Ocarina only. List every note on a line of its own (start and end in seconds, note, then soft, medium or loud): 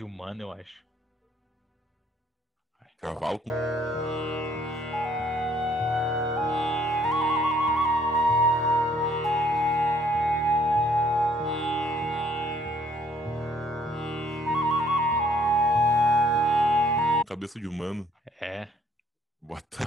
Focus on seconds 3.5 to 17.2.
3.50 3.89 D#5 medium
4.92 5.06 G#5 medium
5.05 6.38 F#5 medium
6.37 7.06 G#5 medium
7.04 7.13 A#5 medium
7.12 7.23 C#6 medium
7.22 7.31 A#5 medium
7.29 7.38 C#6 medium
7.36 7.45 A#5 medium
7.44 7.53 C#6 medium
7.51 7.62 A#5 medium
7.60 7.69 C#6 medium
7.68 7.78 A#5 medium
7.77 7.86 C#6 medium
7.85 8.12 A#5 medium
8.13 8.94 A#5 medium
9.24 12.43 G#5 medium
14.46 14.56 A#5 medium
14.54 14.64 C#6 medium
14.62 14.72 A#5 medium
14.71 14.81 C#6 medium
14.79 14.89 A#5 medium
14.87 15.00 C#6 medium
14.98 15.09 A#5 medium
15.09 15.21 A#5 medium
15.19 17.00 G#5 loud
16.98 17.23 A#5 medium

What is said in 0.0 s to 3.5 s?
humano, eu acho. Cavalo com